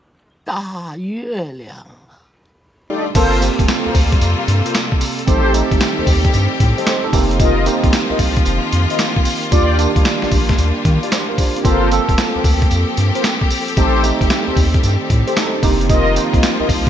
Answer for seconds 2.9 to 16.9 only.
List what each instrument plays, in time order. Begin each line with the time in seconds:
Already playing: string section D#3 G3 A3 F4 D5, tine electric piano G3 A3 D4 D#4 G4 A4
2.90 analog polysynth D#4 G4 A4 D5
3.15 analog synth bass G1, string section C3 G3 A#3 F4 A4, tine electric piano A#3 C4 F4 A4, analog polysynth F4 A4 A#4 C5, kick, closed hi-hat, crash, tambourine
3.41 tine electric piano A#3 C4 F4 G4, closed hi-hat, tambourine
3.59 analog synth bass F1, kick, closed hi-hat
3.68 snare, clap, closed hi-hat, tambourine
3.86 analog synth bass D2, analog polysynth F4 A4 A#4 C5
3.95 analog synth bass D2, kick, open hi-hat, tambourine
4.12 kick, closed hi-hat
4.21 analog synth bass F2, closed hi-hat, tambourine
4.48 analog synth bass G2, closed hi-hat
4.65 analog polysynth F4 A4 A#4 C5, closed hi-hat
4.75 snare, clap, closed hi-hat, tambourine
4.92 kick
5.01 open hi-hat, tambourine
5.19 closed hi-hat
5.27 analog synth bass A1, string section D#3 G3 C4 G4, tine electric piano A3 C4 D#4 G4, analog polysynth G4 A4 C5, kick, closed hi-hat, tambourine
5.54 tine electric piano A3 C4 D#4 G4, closed hi-hat, tambourine
5.71 analog synth bass G1, kick, closed hi-hat
5.81 snare, clap, closed hi-hat, tambourine
5.98 analog synth bass D#2, analog polysynth G4 A4 C5
6.07 analog synth bass D#2, kick, open hi-hat, tambourine
6.25 kick, closed hi-hat
6.33 analog synth bass G2, closed hi-hat, tambourine
6.60 analog synth bass A2, kick, closed hi-hat
6.77 analog polysynth G4 A4 C5, tine electric piano A4 D#5, closed hi-hat
6.87 tine electric piano G4 C5, snare, clap, closed hi-hat, tambourine
7.04 tine electric piano D#4 A4
7.13 analog synth bass F1, string section D#3 F3 A#3 F4, tine electric piano A#3 C4 D#4 G4, kick, open hi-hat, tambourine
7.31 closed hi-hat
7.40 analog polysynth F4 A#4 D#5, kick, closed hi-hat, tambourine
7.66 tine electric piano A#3 C4 D#4 G4, closed hi-hat, tambourine
7.84 analog synth bass A#1, kick, closed hi-hat
7.93 snare, clap, closed hi-hat, tambourine
8.10 analog synth bass C2, analog polysynth F4 A#4 D#5
8.19 analog synth bass C2, kick, open hi-hat, tambourine
8.37 kick, closed hi-hat
8.45 analog synth bass F1, closed hi-hat, tambourine
8.73 analog synth bass F2, closed hi-hat
8.89 analog polysynth F4 A#4 D#5, closed hi-hat
8.99 snare, clap, closed hi-hat, tambourine
9.16 kick
9.25 open hi-hat, tambourine
9.43 closed hi-hat
9.52 analog synth bass D#2, string section G3 D4, tine electric piano A#3 D4 F4 G4, analog polysynth F4 G4 D5, kick, closed hi-hat, tambourine
9.79 tine electric piano A#3 D4 F4 G4, closed hi-hat, tambourine
9.96 analog synth bass D2, kick, closed hi-hat
10.05 snare, clap, closed hi-hat, tambourine
10.22 analog synth bass A#1, analog polysynth F4 G4 D5, snare
10.32 analog synth bass A#1, kick, open hi-hat, tambourine
10.49 kick, snare, closed hi-hat
10.58 analog synth bass D#2, closed hi-hat, tambourine
10.85 analog synth bass D#3, kick, closed hi-hat
11.02 analog polysynth F4 G4 D5, closed hi-hat
11.12 tine electric piano G4 C5, snare, clap, closed hi-hat, tambourine
11.29 tine electric piano F4 A#4
11.38 tine electric piano D4 G4, kick, open hi-hat, tambourine
11.56 tine electric piano C4 F4, closed hi-hat
11.64 analog synth bass G1, string section F3 C4 G4 A4, tine electric piano A#3 C4 F4 A4, analog polysynth F4 A4 A#4 C5, kick, closed hi-hat, tambourine
11.91 tine electric piano A#3 C4 F4 A4, closed hi-hat, tambourine
12.09 analog synth bass F1, kick, closed hi-hat
12.18 snare, clap, closed hi-hat, tambourine
12.35 analog synth bass D2, analog polysynth F4 A4 A#4 C5
12.44 analog synth bass D2, kick, open hi-hat, tambourine
12.62 kick, closed hi-hat
12.71 analog synth bass F2, closed hi-hat, tambourine
12.97 analog synth bass G2, closed hi-hat
13.14 analog polysynth F4 A4 A#4 C5, closed hi-hat
13.24 snare, clap, closed hi-hat, tambourine
13.41 kick
13.50 open hi-hat, tambourine
13.68 closed hi-hat
13.77 analog synth bass A1, string section D#3 G3, tine electric piano A3 C4 D#4 G4, analog polysynth G4 A4 C5, kick, closed hi-hat, tambourine
14.03 tine electric piano A3 C4 D#4 G4, closed hi-hat, tambourine
14.21 analog synth bass G1, kick, closed hi-hat
14.30 snare, clap, closed hi-hat, tambourine
14.47 analog synth bass D#2, analog polysynth G4 A4 C5
14.57 analog synth bass D#2, kick, open hi-hat, tambourine
14.74 kick, closed hi-hat
14.83 analog synth bass G2, closed hi-hat, tambourine
15.10 analog synth bass A2, kick, closed hi-hat
15.27 analog polysynth G4 A4 C5, tine electric piano G4 C5, closed hi-hat
15.37 tine electric piano D#4 A4, snare, clap, closed hi-hat, tambourine
15.54 tine electric piano D4 G4
15.62 analog synth bass F1, string section F3 A#3 F4, tine electric piano A#3 C4 D#4 G4, kick, open hi-hat, tambourine
15.81 closed hi-hat
15.89 analog polysynth F4 A#4 D#5, kick, closed hi-hat, tambourine
16.16 tine electric piano A#3 C4 D#4 F4, closed hi-hat, tambourine
16.34 analog synth bass A#1, kick, closed hi-hat
16.43 snare, clap, closed hi-hat, tambourine
16.60 analog synth bass C2, analog polysynth F4 A#4 D#5
16.69 analog synth bass C2, kick, open hi-hat, tambourine